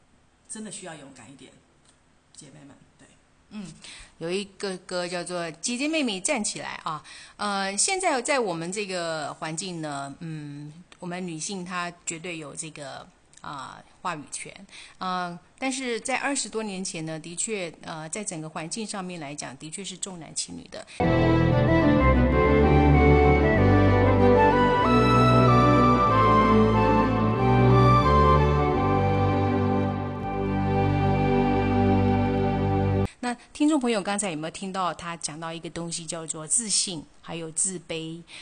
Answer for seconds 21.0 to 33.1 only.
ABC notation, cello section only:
X:1
M:2/4
L:1/16
Q:1/4=93
K:G
V:1 name="Cello section" clef=bass
E,,3 D,, E,, D,, C,, B,, | D,8 | G,,8 | B,,8 |
A,,8 | B,,4 D,4 | G,,6 z2 | G,,8- |
G,,8 |]